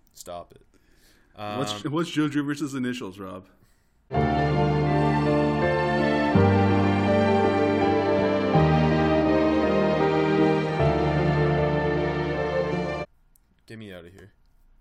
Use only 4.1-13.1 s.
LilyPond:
<<
  \new Staff \with { instrumentName = "Violin section" } { \time 3/4 \key d \minor \tempo 4 = 81 << { f''4 a''4 a''4 | g''2 d''4 | ees''4 ees''4 g''8 g''8 | f''4 a'8 bes'8 c''8 d''8 | } \\ { a'4 f'4 f'4 | g'4 a'2 | g'4 c''4 bes'4 | a'4 r2 | } >> }
  \new Staff \with { instrumentName = "Cello section" } { \time 3/4 \key d \minor a'8 f'8 g'8 f'8 a'4 | g'8 f'8 g'4 e'8 d'8 | g'4 ees'8 f'8 g'4 | a'2~ a'8 r8 | }
  \new Staff \with { instrumentName = "Grand piano" } { \time 3/4 \key d \minor << { f''4. d''8 c''4 | bes'4 d''4 g''4 | g''4. ees''8 bes'4 | e''4 d''4 r4 | } \\ { d,8 d'8 f'8 a'8 f'8 d'8 | g,8 d'8 g'8 d'8 g'8 d'8 | ees,8 ees'8 g'8 bes'8 g'8 ees'8 | d,8 f'8 a'8 d''8 a'8 f'8 | } >> }
  \new Staff \with { instrumentName = "Harp" } { \time 3/4 \key d \minor d8 d'8 f'8 g'8 f'8 d'8 | g,8 g8 d'8 e'8 d'8 g8 | ees8 ees'8 g'8 a'8 g'8 ees'8 | d8 f8 f'8 g'8 f'8 f8 | }
  \new Staff \with { instrumentName = "Viola section" } { \time 3/4 \key d \minor << { d'4 d'4 f'8 e''8 | d'4 d'8 f'8 e'4 | ees'8 ees'8 ees'2 | d'2~ d'8 r8 | } \\ { a8 g8 a8 a4. | bes8 bes8 a4 g8 c'8 | bes4 a8 g8 g4 | f2~ f8 r8 | } >> }
>>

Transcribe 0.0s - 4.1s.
Stop it. Um, what's what's JoJo versus initials, Rob?